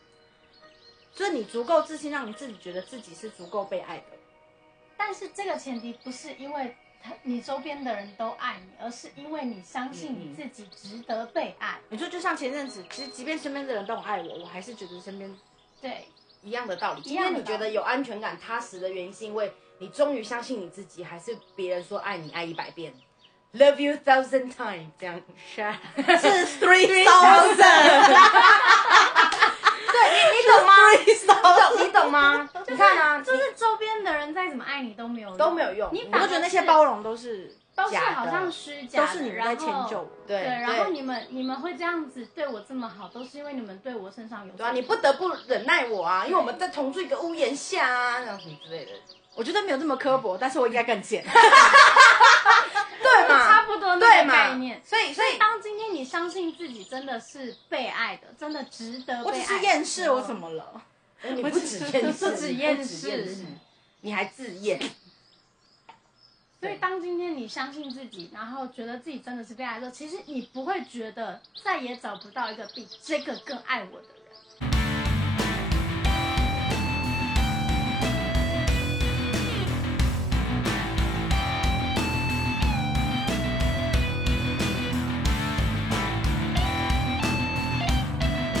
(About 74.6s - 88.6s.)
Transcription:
Already playing: distorted electric guitar E2 B2
74.72 picked electric bass D2, distorted electric guitar D3 A3 D4, kick, open hi-hat
75.05 picked electric bass G1, distorted electric guitar D3 A3, kick, open hi-hat
75.22 distorted electric guitar D3 A3
75.36 picked electric bass A1, distorted electric guitar A2 E3 A3, snare, open hi-hat
75.56 distorted electric guitar A2 E3
75.72 picked electric bass F1, distorted electric guitar A2 E3, kick, open hi-hat
75.90 distorted electric guitar A2 E3
76.04 picked electric bass E1, distorted electric guitar E2 B2 E3, lead electric guitar G5, kick, open hi-hat
76.37 picked electric bass E1, distorted electric guitar E2 B2, kick, open hi-hat
76.54 distorted electric guitar E2 B2
76.58 distorted electric guitar E2
76.68 picked electric bass E1, distorted electric guitar E2 B2, snare, open hi-hat
76.72 lead electric guitar A5
76.89 distorted electric guitar E2 B2
77.02 distorted electric guitar E2 B2, open hi-hat
77.07 distorted electric guitar B2
77.22 distorted electric guitar E2 B2
77.36 picked electric bass D2, distorted electric guitar E2 B2, lead electric guitar G5, kick, open hi-hat
77.69 distorted electric guitar E2 B2, kick, open hi-hat
77.87 distorted electric guitar E2 B2
78.00 picked electric bass B1, lead electric guitar E5, snare, open hi-hat
78.04 distorted electric guitar E2 B2
78.20 distorted electric guitar E2 B2
78.35 picked electric bass E1, distorted electric guitar E2 B2, kick, open hi-hat
78.51 distorted electric guitar E2 B2
78.55 distorted electric guitar E2
78.67 picked electric bass E1, distorted electric guitar E2 B2, lead electric guitar B4, kick, open hi-hat
79.01 picked electric bass E1, distorted electric guitar E2 B2, kick, open hi-hat
79.18 distorted electric guitar E2 B2
79.33 picked electric bass E1, distorted electric guitar E2 B2, snare, open hi-hat
79.51 distorted electric guitar E2 B2
79.66 picked electric bass E1, distorted electric guitar E2 B2, open hi-hat
79.84 distorted electric guitar E2 B2
79.99 picked electric bass E1, distorted electric guitar E2 B2, kick, open hi-hat
80.32 picked electric bass B1, distorted electric guitar E2 B2, kick, open hi-hat
80.47 distorted electric guitar E2 B2
80.64 picked electric bass A1, distorted electric guitar A2 E3 A3, snare, open hi-hat
80.81 distorted electric guitar A2 E3
80.97 picked electric bass A1, distorted electric guitar A2 E3, kick, open hi-hat
81.14 distorted electric guitar A2 E3
81.31 picked electric bass E1, distorted electric guitar E2 B2 E3, lead electric guitar G5, kick, open hi-hat
81.63 picked electric bass E1, distorted electric guitar E2 B2, kick, open hi-hat
81.80 distorted electric guitar E2 B2
81.95 picked electric bass E1, distorted electric guitar E2 B2, lead electric guitar A5, snare, open hi-hat
82.13 distorted electric guitar E2 B2
82.29 distorted electric guitar E2 B2, open hi-hat
82.45 distorted electric guitar E2 B2
82.62 picked electric bass D2, distorted electric guitar E2 B2, lead electric guitar G5, kick, open hi-hat
82.95 distorted electric guitar E2 B2, kick, open hi-hat
83.11 distorted electric guitar E2 B2
83.27 picked electric bass B1, distorted electric guitar E2 B2, lead electric guitar E5, snare, open hi-hat
83.45 distorted electric guitar E2 B2
83.60 picked electric bass E1, distorted electric guitar E2 B2, kick, open hi-hat
83.79 distorted electric guitar E2 B2
83.93 picked electric bass E1, distorted electric guitar E2 B2, lead electric guitar B4, kick, open hi-hat
84.26 picked electric bass E1, distorted electric guitar E2 B2, kick, open hi-hat
84.45 distorted electric guitar E2 B2
84.58 picked electric bass E1, distorted electric guitar E2 B2, snare, open hi-hat
84.63 distorted electric guitar B2
84.78 distorted electric guitar E2 B2
84.92 picked electric bass E2, distorted electric guitar E2 B2, open hi-hat
85.10 distorted electric guitar E2 B2
85.25 picked electric bass D2, distorted electric guitar D3 A3 D4, kick, open hi-hat
85.58 picked electric bass G#1, distorted electric guitar D3 A3, kick, open hi-hat
85.76 distorted electric guitar D3 A3
85.90 picked electric bass A1, distorted electric guitar A2 E3 A3, snare, open hi-hat
86.09 distorted electric guitar A2 E3
86.24 picked electric bass D2, distorted electric guitar A2 E3, kick, open hi-hat
86.42 distorted electric guitar A2 E3
86.56 picked electric bass E1, distorted electric guitar E2 B2, lead electric guitar G5, kick, open hi-hat
86.60 distorted electric guitar E3
86.90 picked electric bass E1, distorted electric guitar E2 B2, kick, open hi-hat
87.07 distorted electric guitar E2 B2
87.20 picked electric bass E1, distorted electric guitar E2 B2, lead electric guitar A5, snare, open hi-hat
87.40 distorted electric guitar E2 B2
87.56 distorted electric guitar E2 B2, open hi-hat
87.73 distorted electric guitar E2 B2
87.81 lead electric guitar F5
87.87 picked electric bass D2, distorted electric guitar E2 B2, lead electric guitar G5, kick, open hi-hat
88.21 distorted electric guitar E2 B2, lead electric guitar E5, kick, open hi-hat
88.38 distorted electric guitar E2 B2
88.53 picked electric bass B1, distorted electric guitar E2 B2, snare, open hi-hat

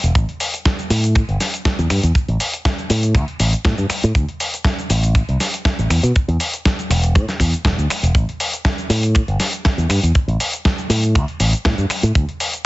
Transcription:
0.03 fingered electric bass E1, closed hi-hat, shaker
0.15 fingered electric bass A1, kick, closed hi-hat, shaker
0.29 closed hi-hat
0.40 open hi-hat, shaker
0.54 closed hi-hat, shaker
0.65 kick, snare, closed hi-hat, shaker
0.79 closed hi-hat, shaker
0.90 fingered electric bass A2, open hi-hat, shaker
1.04 closed hi-hat, shaker
1.15 finger snap, kick, closed hi-hat, shaker
1.29 fingered electric bass G1, closed hi-hat
1.40 snare, open hi-hat, shaker
1.54 closed hi-hat, shaker
1.65 kick, snare, closed hi-hat, shaker
1.79 fingered electric bass E2, closed hi-hat, shaker
1.90 fingered electric bass G2, finger snap, open hi-hat, shaker
2.03 fingered electric bass E2, closed hi-hat, shaker
2.15 kick, closed hi-hat, shaker
2.28 fingered electric bass A1, closed hi-hat
2.40 open hi-hat, shaker
2.54 closed hi-hat, shaker
2.65 kick, snare, closed hi-hat, shaker
2.78 closed hi-hat, shaker
2.90 fingered electric bass A2, open hi-hat, shaker
3.03 closed hi-hat, shaker
3.15 fingered electric bass D2, finger snap, kick, closed hi-hat, shaker
3.28 closed hi-hat
3.40 fingered electric bass A1, open hi-hat, shaker
3.53 muted fingered electric bass stroke, closed hi-hat, shaker
3.65 fingered electric bass A2, kick, snare, closed hi-hat, shaker
3.78 fingered electric bass G2, closed hi-hat, shaker
3.90 finger snap, muted fingered electric bass stroke, open hi-hat, shaker
4.03 fingered electric bass A2, closed hi-hat, shaker
4.15 fingered electric bass D2, kick, closed hi-hat, shaker
4.29 closed hi-hat
4.40 open hi-hat, shaker
4.54 closed hi-hat, shaker
4.65 kick, snare, closed hi-hat, shaker
4.79 closed hi-hat, shaker
4.90 fingered electric bass A1, open hi-hat, shaker
5.03 closed hi-hat, shaker
5.15 finger snap, kick, closed hi-hat, shaker
5.29 fingered electric bass C2, closed hi-hat
5.40 snare, open hi-hat, shaker
5.54 closed hi-hat, shaker
5.65 kick, snare, closed hi-hat, shaker
5.79 fingered electric bass A1, closed hi-hat, shaker
5.90 fingered electric bass E2, finger snap, open hi-hat, shaker
6.03 fingered electric bass B2, closed hi-hat, shaker
6.16 kick, closed hi-hat, shaker
6.28 fingered electric bass E2, closed hi-hat
6.40 open hi-hat, shaker
6.54 closed hi-hat, shaker
6.65 kick, snare, closed hi-hat, shaker
6.79 closed hi-hat, shaker
6.90 fingered electric bass E1, finger snap, open hi-hat, shaker
7.04 closed hi-hat, shaker
7.15 fingered electric bass A2, finger snap, kick, closed hi-hat, shaker
7.29 snare, closed hi-hat, shaker
7.40 fingered electric bass E2, kick, open hi-hat, shaker
7.53 muted fingered electric bass stroke, closed hi-hat, shaker
7.65 fingered electric bass E1, kick, snare, closed hi-hat, shaker
7.78 fingered electric bass D2, closed hi-hat, shaker
7.90 finger snap, open hi-hat, shaker
8.03 fingered electric bass E1, closed hi-hat, shaker
8.15 fingered electric bass A1, kick, closed hi-hat, shaker
8.29 closed hi-hat
8.40 open hi-hat, shaker
8.53 closed hi-hat, shaker
8.65 kick, snare, closed hi-hat, shaker
8.78 closed hi-hat, shaker
8.90 fingered electric bass A2, open hi-hat, shaker
9.03 closed hi-hat, shaker
9.15 finger snap, kick, closed hi-hat, shaker
9.28 fingered electric bass G1, closed hi-hat
9.40 snare, open hi-hat, shaker
9.53 closed hi-hat, shaker
9.65 kick, snare, closed hi-hat, shaker
9.78 fingered electric bass E2, closed hi-hat, shaker
9.89 fingered electric bass G2, finger snap, open hi-hat, shaker
10.03 fingered electric bass E2, closed hi-hat, shaker
10.15 kick, closed hi-hat, shaker
10.28 fingered electric bass A1, closed hi-hat
10.40 open hi-hat, shaker
10.53 closed hi-hat, shaker
10.65 kick, snare, closed hi-hat, shaker
10.78 closed hi-hat, shaker
10.90 fingered electric bass A2, open hi-hat, shaker
11.03 closed hi-hat, shaker
11.15 fingered electric bass D2, finger snap, kick, closed hi-hat, shaker
11.28 closed hi-hat
11.40 fingered electric bass A1, open hi-hat, shaker
11.53 muted fingered electric bass stroke, closed hi-hat, shaker
11.65 fingered electric bass A2, kick, snare, closed hi-hat, shaker
11.78 fingered electric bass G2, closed hi-hat, shaker
11.90 finger snap, muted fingered electric bass stroke, open hi-hat, shaker
12.03 fingered electric bass A2, closed hi-hat, shaker
12.15 fingered electric bass D2, kick, closed hi-hat, shaker
12.29 closed hi-hat
12.40 open hi-hat, shaker
12.53 closed hi-hat, shaker

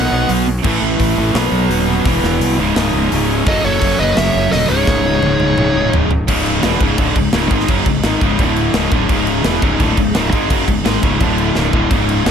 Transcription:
Already playing: distorted electric guitar B2 F#3 B3, string section B3 F#4 C#5, lead electric guitar D#5 F#5
0.11 fingered electric bass B1, distorted electric guitar B2 F#3 B3
0.29 fingered electric bass B1, open hi-hat
0.64 fingered electric bass A1, distorted electric guitar A2 E3 A3, string section A3 E4 B4, kick, crash
0.82 fingered electric bass A1
1.00 fingered electric bass A1, kick, open hi-hat
1.16 fingered electric bass A1, distorted electric guitar A2 E3 A3
1.34 fingered electric bass B1, distorted electric guitar B2 F#3 B3, string section B3 F#4 C#5, snare, open hi-hat
1.51 fingered electric bass B1
1.69 fingered electric bass D#1, open hi-hat
1.87 distorted electric guitar B2 F#3 B3
2.05 fingered electric bass E1, distorted electric guitar E2 B2 E3, string section E4 B4 F#5, kick, open hi-hat
2.23 fingered electric bass E1, snare
2.40 fingered electric bass C2, open hi-hat
2.57 fingered electric bass C#1, distorted electric guitar C#2 G#2 C#3, string section C#4 D#5 G#5
2.76 fingered electric bass C#1, snare, open hi-hat
2.93 fingered electric bass C#1
3.12 fingered electric bass C#1, distorted electric guitar C#2 G#2 C#3, open hi-hat
3.46 fingered electric bass F#1, distorted electric guitar F#2 C#3 F#3, string section F#3, lead electric guitar A4 D#5, kick, open hi-hat
3.64 fingered electric bass F#1, lead electric guitar A4 C#5
3.81 fingered electric bass F#1, kick, open hi-hat
3.99 fingered electric bass F#1, distorted electric guitar F#2 C#3 F#3, lead electric guitar B4 D#5
4.16 fingered electric bass F#1, lead electric guitar C#5 E5, snare, open hi-hat
4.35 fingered electric bass F#1
4.51 fingered electric bass D#1, distorted electric guitar F#2 C#3 F#3, lead electric guitar A4 D#5, snare, open hi-hat
4.69 fingered electric bass C#1, distorted electric guitar C#2 G#2 C#3, string section C#3 G#3 D#4, lead electric guitar G#4 C#5
4.87 fingered electric bass C#1, kick, snare
5.04 fingered electric bass C#1
5.22 fingered electric bass C#1, distorted electric guitar C#2 G#2 C#3, high tom
5.39 fingered electric bass C#1, high tom
5.57 fingered electric bass C#1, mid tom
5.74 fingered electric bass C#1, distorted electric guitar C#2 G#2 C#3
5.92 fingered electric bass C#1, floor tom
6.11 floor tom
6.28 fingered electric bass C#1, distorted electric guitar C#2 G#2 C#3, string section C#3 G#3 D#4, kick, crash
6.46 crash
6.63 fingered electric bass E1, distorted electric guitar E2 B2 E3, snare, crash
6.80 fingered electric bass C#1, distorted electric guitar C#2 G#2 C#3, kick, crash
6.98 fingered electric bass D1, distorted electric guitar D2 A2 D3, kick, crash
7.16 fingered electric bass C#1, distorted electric guitar C#2 G#2, kick, crash
7.32 fingered electric bass C#1, distorted electric guitar C#2 G#2 C#3, snare, crash
7.51 fingered electric bass G#1, distorted electric guitar G#2 D#3 G#3, kick, crash
7.60 snare
7.68 fingered electric bass F#1, distorted electric guitar F#2 C#3 F#3, kick, crash
7.86 fingered electric bass C#1, distorted electric guitar C#2 G#2, kick, crash
8.03 fingered electric bass G#1, distorted electric guitar G#2 D#3 G#3, snare, crash
8.21 fingered electric bass C#1, distorted electric guitar C#2 G#2 C#3, kick, crash
8.39 fingered electric bass D1, distorted electric guitar D2 A2 D3, string section D3 A3 E4, kick, crash
8.56 crash
8.73 fingered electric bass C#1, distorted electric guitar C#2 G#2 C#3, string section C#3 G#3 D#4, snare, crash
8.91 fingered electric bass D1, distorted electric guitar D2 A2 D3, kick, crash
9.09 fingered electric bass C#1, distorted electric guitar C#2 G#2 C#3, kick, crash
9.27 crash
9.44 fingered electric bass E1, distorted electric guitar E2 B2 E3, snare, crash
9.62 fingered electric bass C#1, distorted electric guitar C#2 G#2 C#3, kick, crash
9.80 fingered electric bass D1, distorted electric guitar D2 A2 D3, kick, crash
9.97 fingered electric bass C#1, distorted electric guitar C#2 G#2, kick, crash
10.14 fingered electric bass C#1, distorted electric guitar C#2 G#2 C#3, snare, crash
10.32 fingered electric bass G#1, distorted electric guitar G#2 D#3 G#3, kick, crash
10.50 fingered electric bass F#1, distorted electric guitar F#2 C#3 F#3, kick, crash
10.68 fingered electric bass C#1, distorted electric guitar C#2 G#2, kick, crash
10.84 fingered electric bass G#1, distorted electric guitar G#2 D#3 G#3, snare, crash
11.03 fingered electric bass C#1, distorted electric guitar C#2 G#2 C#3, kick, crash
11.20 fingered electric bass D1, distorted electric guitar D2 A2 D3, string section D3 A3 E4, kick, crash
11.38 crash
11.55 fingered electric bass C#1, distorted electric guitar C#2 G#2 C#3, string section C#3 G#3 D#4, snare
11.73 fingered electric bass D1, distorted electric guitar D2 A2 D3, kick
11.91 fingered electric bass C#1, distorted electric guitar C#2 G#2 C#3, kick, crash
12.09 crash
12.26 fingered electric bass E1, distorted electric guitar E2 B2 E3, snare, crash

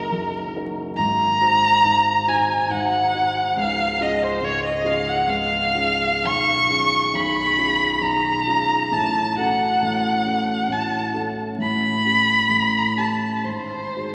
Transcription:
Already playing: grand piano F#1 F#2 D#4 F#4 A#4, violin A#4
0.12 grand piano F#1 F#2
0.56 grand piano D#4 F#4 A#4
0.96 grand piano G#1 G#2, violin A#5
1.41 grand piano D#4 F#4 C5
1.84 grand piano G#1 G#2
2.27 grand piano D#4 F#4 C5, violin G#5
2.70 grand piano G#1 G#2, violin F#5
3.14 grand piano D#4 F#4
3.57 grand piano C#1 C#2, violin F5
4.00 grand piano C#4 F4 G#4, violin D#5
4.23 violin C5
4.41 grand piano C#1 C#2, violin C#5
4.65 violin D#5
4.83 grand piano C#4 F4 G#4, violin F5
5.08 violin F#5
5.27 grand piano C#1 C#2, violin F5
5.75 grand piano C#4 F4 G#4
6.24 grand piano B0 B1, violin C#6
6.69 grand piano C#4 F4 G#4
7.13 grand piano B0 B1, violin B5
7.57 grand piano C#4 F4 G#4
8.01 grand piano B0 B1, violin A#5
8.47 grand piano C#4 F4 G#4
8.91 grand piano A1 A2, violin A5
9.36 grand piano C#4 F#4 A4, violin F#5
9.82 grand piano A1 A2
10.25 grand piano C#4 F#4 A4
10.69 grand piano A1 A2, violin A5
11.14 grand piano C#4 F#4 A4
11.58 grand piano A1 A2, violin B5
12.04 grand piano C#4 G4
12.49 grand piano A1 A2
12.97 grand piano C#4 G4, violin A5
13.44 grand piano G#1 G#2, violin C5
13.96 grand piano D#4 F#4 G#4

